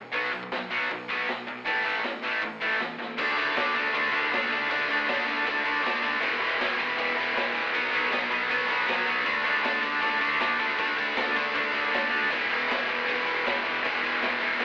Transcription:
Already playing: A#1 E2 B2
0.12 B1 B2 F#3 B3, kick, open hi-hat
0.32 B1 B2 F#3, open hi-hat
0.43 kick
0.52 B1 B2 F#3, snare, open hi-hat
0.70 B2 F#3 B3, open hi-hat
0.90 B1 B2 F#3, kick, open hi-hat
1.08 B1 B2 F#3 B3, kick, open hi-hat
1.27 B1 B2 F#3, snare, open hi-hat
1.47 B1 B2 F#3, kick, open hi-hat
1.65 A1 A2 E3 A3, kick, open hi-hat
1.84 A1 A2 E3 A3, open hi-hat
1.96 kick
2.04 A1 A2 E3, snare, open hi-hat
2.23 A1 A2 E3 A3, open hi-hat
2.42 A1 A2 E3, kick, open hi-hat
2.60 A1 A2 E3 A3, kick, open hi-hat
2.79 A1 A2 E3, snare, open hi-hat
2.97 A1 A2 E3, snare
3.17 D2 D3 A3 D4, kick, crash
3.36 D2 D3 A3 D4, crash
3.55 D2 D3 A3 D4, snare, crash
3.74 D2 D3 A3 D4, kick, crash
3.93 D2 D3 A3 D4, kick, crash
4.12 D2 D3 A3 D4, crash
4.32 D2 D3 A3 D4, snare, crash
4.51 D2 D3 A3 D4, kick, crash
4.69 D2 D3 A3 D4, kick, crash
4.89 D2 D3 A3 D4, crash
5.07 D2 D3 A3 D4, snare, crash
5.26 D2 D3 A3 D4, kick, crash
5.45 D2 D3 A3 D4, kick, crash
5.64 D2 D3 A3 D4, crash
5.82 D2 D3 A3 D4, crash
5.86 snare
6.01 D2 D3 A3 D4, kick, crash
6.20 E1 E2 B2 E3, kick, crash
6.39 E1 E2 B2 E3, crash
6.59 E1 E2 B2 E3, snare, crash
6.77 E1 E2 B2 E3, kick, crash
6.96 E1 E2 B2 E3, kick, crash
7.15 E1 E2 B2 E3, crash
7.35 E1 E2 B2 E3, snare, crash
7.54 A1 E2 B2 E3, kick, crash
7.72 B1 B2 F#3 B3, kick, crash
7.92 B1 B2 F#3 B3, crash
8.11 B1 B2 F#3 B3, snare, crash
8.30 B1 B2 F#3 B3, kick, crash
8.49 B1 B2 F#3 B3, kick, crash
8.66 B1 B2 F#3 B3
8.70 crash
8.87 B1 B2 F#3 B3, snare, crash
9.06 B1 B2 F#3 B3, kick, crash
9.25 D2 D3 A3 D4, kick, crash
9.44 D2 D3 A3 D4, crash
9.63 D2 D3 A3 D4, snare, crash
9.82 D2 D3 A3 D4, kick, crash
10.01 D2 D3 A3 D4, kick, crash
10.20 D2 D3 A3 D4, crash
10.39 D2 D3 A3 D4, snare, crash
10.58 D2 D3 A3 D4, kick, crash
10.78 D2 D3 A3 D4, kick, crash
10.97 D2 D3 A3 D4, crash
11.16 D2 D3 A3 D4, snare, crash
11.36 D2 D3 A3 D4, kick, crash
11.54 D2 D3 A3 D4, kick, crash
11.72 D2 D3 A3 D4, crash
11.92 D2 D3 A3 D4, snare, crash
12.10 D2 D3 A3 D4, kick
12.14 crash
12.29 E1 E2 B2 E3, kick, crash
12.49 E1 E2 B2 E3, crash
12.68 E1 E2 B2 E3, snare, crash
12.87 E1 E2 B2 E3, kick, crash
13.05 E1 E2 B2 E3, kick, crash
13.25 E1 E2 B2 E3, crash
13.44 E1 E2 B2 E3, snare, crash
13.64 E1 E2 B2 E3, kick, crash
13.82 E1 E2 B2 E3, kick, crash
14.01 E1 E2 B2 E3, crash
14.20 E1 E2 B2 E3, snare, crash
14.40 E1 E2 B2 E3, kick, crash
14.59 E1 E2 B2 E3, kick, snare

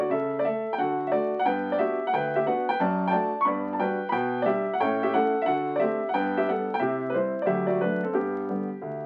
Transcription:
0.00 F#4
0.10 C#3 A4 E5
0.39 D5
0.44 A3 A4 E5
0.73 G5
0.78 D3 F#4 A4 F#5
1.07 E5
1.11 A3 D4 F#4 D5
1.39 F#5
1.45 G2 B3 B4 G5
1.72 D5
1.78 B3 D4 F#4 G4 E5
2.07 F#5
2.13 D2 B4 G5
2.36 G4 E5
2.46 B3 D4 F#4 B4 F#5
2.69 B4 G5
2.80 F#2 D5 A5
3.08 A3 D4 G5 A5
3.12 F#4 D5
3.41 C#6
3.45 G2 B3 D5 B5
3.73 A5
3.79 G3 D4 F#4 B4 G5
4.09 B2 B4 G5 B5
4.42 G3 D4 D5 E5
4.47 G4
4.74 F#5
4.80 A2 C#4 C#5 G5
5.03 G4 E5
5.13 A3 C#4 E4 A4 F#5
5.42 D3 E5
5.46 F#4 A4 F#5
5.76 A3 C4 D5 E5
5.80 D4 G4
6.09 F#5
6.14 G2 B3 B4 G5
6.37 G4 E5
6.48 G3 B3 D4 A4 F#5
6.74 G5
6.79 C3 E4 G4 E5
7.10 G3 B4
7.14 C4 E4 C5
7.42 D2 D5
7.46 F#3 G4 E5
7.67 F#4 D5
7.80 D3 F#3 A3 D4 B4
8.03 C4 A4
8.13 G2 B3 G4
8.49 D3 G3 B3
8.82 D2

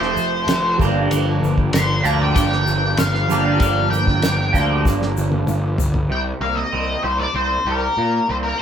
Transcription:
Already playing: F1 F3 A3 C4 G4 C5
0.02 snare
0.17 F1, shaker
0.47 F1, snare, ride bell, shaker
0.78 G1 G2 D3 F3 A#3 D4, kick, shaker
0.82 G4
1.11 G1, ride bell, shaker
1.42 G1, shaker
1.58 kick
1.73 G1 C6, snare, ride bell, shaker
2.04 D2 D3 F3 A#3 D4 G4 A#5, shaker
2.08 G2
2.21 G5
2.35 G1 G5, kick, ride bell, shaker
2.52 snare
2.66 G1, shaker
2.97 G1 F5, snare, ride bell, shaker
3.14 snare
3.29 G1 G2 D3 F3 A#3 D4, shaker
3.33 G4
3.59 G1 F5, kick, ride bell, shaker
3.90 G1 G5, shaker
4.07 kick, snare
4.22 G1, snare, ride bell, shaker
4.53 D2 G2 D3 F3 A#3 D4 G4, kick, shaker
4.85 G1, kick, snare, shaker
5.02 snare
5.16 G1, shaker
5.32 high tom
5.46 G1, mid tom, shaker
5.78 G1, floor tom, shaker
5.94 floor tom
6.10 C2 C3 G5
6.41 C2 A#3 F5
6.55 D#5
6.72 C2 C4
7.04 C2 G4 C5
7.20 D5
7.34 C2 C4 C5
7.65 C2 G4 A#4
7.97 A#2 A#3
8.29 C2 C4 C5
8.43 A#4

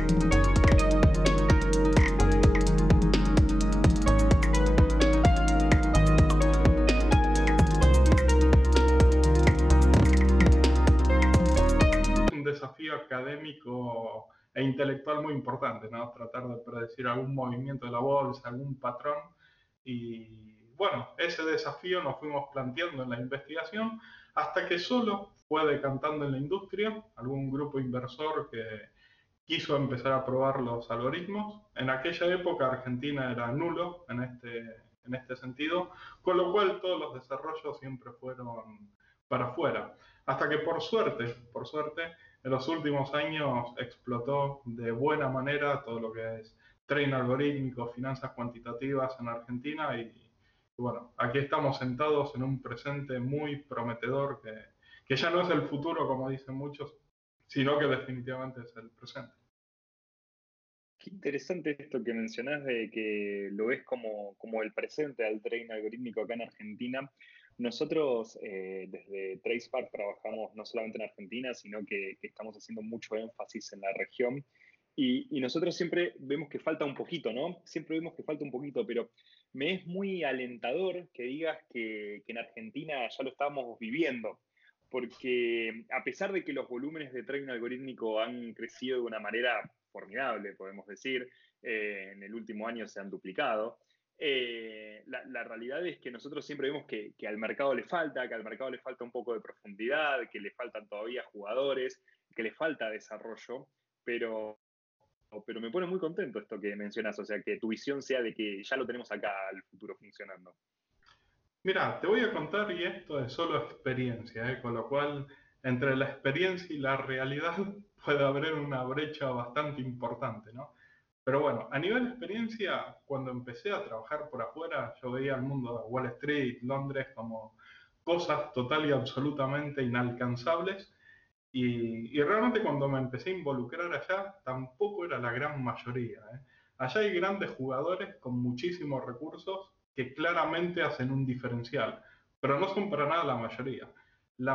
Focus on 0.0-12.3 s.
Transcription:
Already playing: D#1 D#3 F#3 G#3 C#4 D#4 F4 A#4 D#5
0.09 closed hi-hat, high tom
0.17 closed hi-hat, high tom
0.21 D#4, high tom
0.31 F#1 D#4 C#5, closed hi-hat
0.44 F4, closed hi-hat
0.56 A#4, kick, closed hi-hat
0.64 D#5, kick, closed hi-hat, percussion blips
0.72 kick
0.78 D#4 D#5, closed hi-hat
0.91 D#4, closed hi-hat
1.03 D#3, kick
1.15 F4, closed hi-hat
1.25 C#5, snare, closed hi-hat
1.38 D#4, closed hi-hat
1.48 D#4 A#4, kick, closed hi-hat
1.61 A#4, closed hi-hat
1.73 closed hi-hat
1.85 D#4, closed hi-hat
1.93 closed hi-hat
1.97 D#4, kick, closed hi-hat, percussion blips
1.99 closed hi-hat, percussion blips
2.01 percussion blips
2.04 percussion blips
2.06 F4, closed hi-hat, percussion blips
2.19 F#1 G#4 A#4, closed hi-hat
2.32 D#5, closed hi-hat
2.43 D#4, kick, closed hi-hat
2.55 D#4, percussion blips
2.61 closed hi-hat
2.67 D#3, closed hi-hat
2.78 F4, closed hi-hat
2.90 kick, high tom
3.02 D#4, closed hi-hat, high tom
3.14 D#4, snare
3.25 A#4, closed hi-hat
3.37 kick, closed hi-hat
3.49 D#4, closed hi-hat
3.61 D#5, closed hi-hat
3.72 A#3, closed hi-hat
3.84 D#5, kick, closed hi-hat, high tom
3.87 closed hi-hat, high tom
3.90 high tom
3.93 A#3, closed hi-hat, high tom
4.02 closed hi-hat
4.06 G#1 D#4 C#5, closed hi-hat
4.19 D#4, closed hi-hat, cabasa
4.31 D#3, kick, closed hi-hat
4.43 F4, closed hi-hat, cabasa, percussion blips
4.53 B4, closed hi-hat
4.66 D#4, closed hi-hat
4.78 D#4, kick
4.90 A#4, closed hi-hat
5.00 C#5, snare, closed hi-hat
5.13 B3 D#4, closed hi-hat
5.23 F5, kick, closed hi-hat
5.37 F4, closed hi-hat
5.48 A#4, closed hi-hat
5.60 D#5, closed hi-hat
5.72 D#4, kick, closed hi-hat, percussion blips
5.83 D#4, closed hi-hat
5.94 G#1 D#3 D#5, closed hi-hat
6.07 F4, closed hi-hat, cabasa
6.18 kick, closed hi-hat
6.30 D#4, closed hi-hat, cabasa, percussion blips
6.40 D#4 C#5, closed hi-hat
6.54 A#4, closed hi-hat
6.65 kick, high tom
6.77 D#4
6.87 D#4 D#5, snare, closed hi-hat
7.00 F4, closed hi-hat
7.11 A#4 G#5, kick, closed hi-hat
7.24 D#5, closed hi-hat
7.36 D#4, closed hi-hat
7.47 D#4, closed hi-hat, percussion blips
7.59 D#3, kick, closed hi-hat, high tom, cabasa
7.67 closed hi-hat
7.71 F4, closed hi-hat
7.75 closed hi-hat
7.81 C2 G3 C5, closed hi-hat
7.94 D#4, closed hi-hat, cabasa
8.05 C4 D#4, closed hi-hat
8.12 kick
8.18 A#4, closed hi-hat, cabasa, percussion blips
8.28 A#4, closed hi-hat
8.41 D#4 F4, closed hi-hat
8.53 kick
8.65 F4, closed hi-hat
8.72 A#4, snare, closed hi-hat
8.76 A#4, closed hi-hat
8.80 closed hi-hat
8.88 D#5, closed hi-hat
9.00 D#4, kick, closed hi-hat
9.10 D#4 A#5, closed hi-hat
9.23 D#3, closed hi-hat
9.35 F4, closed hi-hat
9.39 closed hi-hat
9.43 kick, closed hi-hat
9.47 closed hi-hat, percussion blips
9.51 closed hi-hat
9.55 D#4, closed hi-hat
9.58 closed hi-hat
9.70 C2 D#4, closed hi-hat
9.82 A#4, closed hi-hat, cabasa
9.94 kick, closed hi-hat
9.97 kick
9.99 kick
10.02 D#4, kick, closed hi-hat, cabasa, percussion blips
10.09 closed hi-hat
10.13 closed hi-hat, percussion blips
10.17 D#4, closed hi-hat
10.21 closed hi-hat, percussion blips
10.25 closed hi-hat
10.29 F4, closed hi-hat
10.40 A#4, closed hi-hat, high tom, percussion blips
10.46 kick
10.52 D#5, closed hi-hat
10.64 D#4, snare, closed hi-hat
10.75 D#4, closed hi-hat
10.87 D#4, kick, closed hi-hat
10.99 C4, closed hi-hat
11.05 closed hi-hat
11.09 C5
11.22 F4, closed hi-hat, percussion blips
11.34 D#4, kick, closed hi-hat, cabasa
11.40 high tom
11.46 D#4, closed hi-hat
11.49 closed hi-hat
11.52 closed hi-hat
11.55 G#3 C#5, closed hi-hat
11.58 D#1 D#4, closed hi-hat
11.63 closed hi-hat
11.66 closed hi-hat
11.69 A#4, closed hi-hat, cabasa
11.80 C#4 D#5, kick, closed hi-hat
11.93 D#4, closed hi-hat, cabasa, percussion blips
12.04 D#4, closed hi-hat
12.16 F4, closed hi-hat
12.27 D#5

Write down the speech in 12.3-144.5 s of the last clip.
un desafío académico e intelectual muy importante, ¿no? Tratar de predecir algún movimiento de la bolsa, algún patrón y bueno, ese desafío nos fuimos planteando en la investigación hasta que solo fue decantando en la industria, algún grupo inversor que quiso empezar a probar los algoritmos. En aquella época Argentina era nulo en este, en este sentido, con lo cual todos los desarrollos siempre fueron para afuera. Hasta que por suerte, por suerte, en los últimos años explotó de buena manera todo lo que es tren algorítmico, finanzas cuantitativas en Argentina y, bueno, aquí estamos sentados en un presente muy prometedor que, ya no es el futuro, como dicen muchos, sino que definitivamente es el presente. Qué interesante esto que mencionás de que lo ves como, como el presente al trading algorítmico acá en Argentina. Nosotros eh, desde TracePark trabajamos no solamente en Argentina, sino que, que, estamos haciendo mucho énfasis en la región Y, nosotros siempre vemos que falta un poquito, ¿no? Siempre vemos que falta un poquito, pero me es muy alentador que digas que, en Argentina ya lo estamos viviendo, porque a pesar de que los volúmenes de trading algorítmico han crecido de una manera formidable, podemos decir, eh, en el último año se han duplicado, eh, la, realidad es que nosotros siempre vemos que, al mercado le falta, que al mercado le falta un poco de profundidad, que le faltan todavía jugadores, que le falta desarrollo, pero pero me pone muy contento esto que mencionas, o sea, que tu visión sea de que ya lo tenemos acá al futuro funcionando. Mira, te voy a contar y esto es solo experiencia, ¿eh? con lo cual entre la experiencia y la realidad puede haber una brecha bastante importante, ¿no? Pero bueno, a nivel de experiencia, cuando empecé a trabajar por afuera, yo veía el mundo de Wall Street, Londres, como cosas total y absolutamente inalcanzables y, realmente cuando me empecé a involucrar allá, tampoco era la gran mayoría. ¿eh? Allá hay grandes jugadores con muchísimos recursos que claramente hacen un diferencial, pero no son para nada la mayoría. La